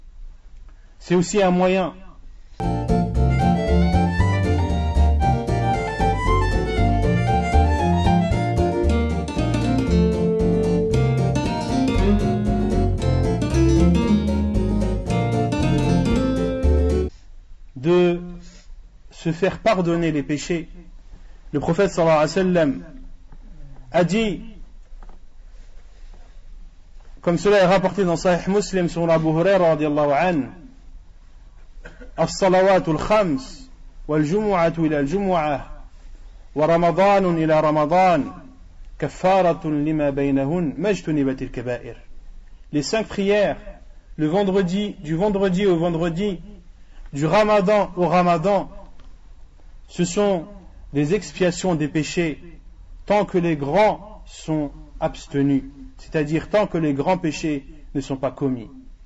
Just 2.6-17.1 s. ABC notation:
X:1
M:4/4
L:1/16
Q:"Swing" 1/4=231
K:Gm
V:1 name="Violin"
z8 z2 f2 g2 =e2 | f2 ^f2 g2 a2 =b2 d2 =f2 _b2- | b4 z4 g2 B2 d2 g2 | f2 a2 g2 =b2 c'2 a2 z2 ^f2 |
f2 A2 d2 f2 g2 f2 g2 a2 | _a2 b2 g2 =e2 f2 z6 | z16 | z16 |
z16 | z16 | z16 | z16 |
z16 | z16 |]
V:2 name="Steel-string acoustic guitar"
z16 | z16 | z16 | z16 |
z16 | z16 | B,4 z2 D2 E2 D2 C2 B,2 | A,12 z4 |
B,4 z2 D2 E2 D2 C2 B,2 | ^G,12 z4 | C4 z2 D3/2 E/2 =E2 D2 C2 B,2 | _A,12 z4 |
B,4 z2 D2 E2 D2 C2 B,2 | C12 z4 |]
V:3 name="Steel-string acoustic guitar"
[D,F,B,DA]2 z2 [D,F,B,DA]2 z2 [D,F,B,DA]2 z2 [D,F,B,DA]2 [B,DA]2 | [D,F,CDA]2 z2 [D,F,CDA]2 z2 [D,F,=B,DG]2 z2 [D,F,B,DG]2 [B,DG]2 | [C,G,B,EG]2 z2 [C,G,B,EG]2 z2 [C,G,B,EG]2 z2 [C,G,B,EG]2 [B,EG]2 | [E,G,CGA]2 z2 [E,G,CGA]2 z2 [D,A,C^FA]2 z2 [D,A,CFA]2 [CFA]2 |
[D,F,B,DG]2 z2 [D,F,B,DG]2 z2 [D,F,B,DG]2 z2 [D,F,B,DG]2 [B,DG]2 | [F,_A,EFc]2 z2 [F,A,EFc]2 z2 [F,A,DFB]2 z2 [F,A,DFB]2 [DFB]2 | [E,G,B,DG]2 z2 [E,G,B,DG]2 z2 [E,G,B,DG]2 [B,DG]2 [E,G,B,DG]2 z2 | [D,F,CDA]2 z2 [D,F,CDA]2 z2 [D,F,=B,DG]2 [B,DG]2 [D,F,B,DG]2 z2 |
[C,G,B,EG]2 z2 [C,G,B,EG]2 z2 [C,G,B,EG]2 [B,EG]2 [C,G,B,EG]2 z2 | [^C,=E,^A,^C^F]2 z2 [C,E,A,CF]2 z2 [C,E,A,CF]2 [A,CF]2 [C,E,A,CF]2 z2 | [F,C=EA]2 z2 [F,CEA]2 z2 [F,CEA]2 [CEA]2 [F,CEA]2 z2 | [E,_G,_DEB]2 z2 [E,G,DEB]2 z2 [E,G,CE_A]2 [CEA]2 [E,G,CEA]2 z2 |
[D,F,B,DA]2 z2 [D,F,B,DA]2 z2 [D,F,B,DA]2 [B,DA]2 [D,F,B,DA]2 z2 | [E,G,CGA]2 z2 [E,G,CGA]2 z2 [D,A,C^FA]2 [CFA]2 [D,A,CFA]2 z2 |]
V:4 name="Upright bass" clef=bass
B,,,4 A,,,4 C,,4 E,,4 | D,,4 F,,4 G,,4 F,,4 | E,,4 D,,4 C,,2 z2 B,,,4 | A,,,4 G,,,4 ^F,,,4 A,,,4 |
G,,,4 B,,,4 D,,4 E,,4 | F,,4 _A,,4 B,,4 F,,4 | E,,8 B,,,8 | D,,8 G,,,8 |
C,,8 A,,,4 G,,,4 | ^F,,,4 ^A,,,4 ^G,,,4 F,,,4 | F,,,4 B,,,4 C,,4 D,,4 | E,,8 _A,,,8 |
B,,,8 F,,,8 | A,,,8 D,,8 |]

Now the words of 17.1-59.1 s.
de se faire pardonner les péchés Le prophète sallallahu alayhi wa sallam a dit, comme cela est rapporté dans Sahih Muslim sur Abu Huraira radiallahu an, الصلوات الخمس والجمعة إلى الجمعة ورمضان إلى رمضان كفارة لما بينهن ما اجتنبت الكبائر. Les cinq prières le vendredi, du vendredi au vendredi, du ramadan au ramadan, ce sont des expiations des péchés tant que les grands sont abstenus, c'est-à-dire tant que les grands péchés ne sont pas commis.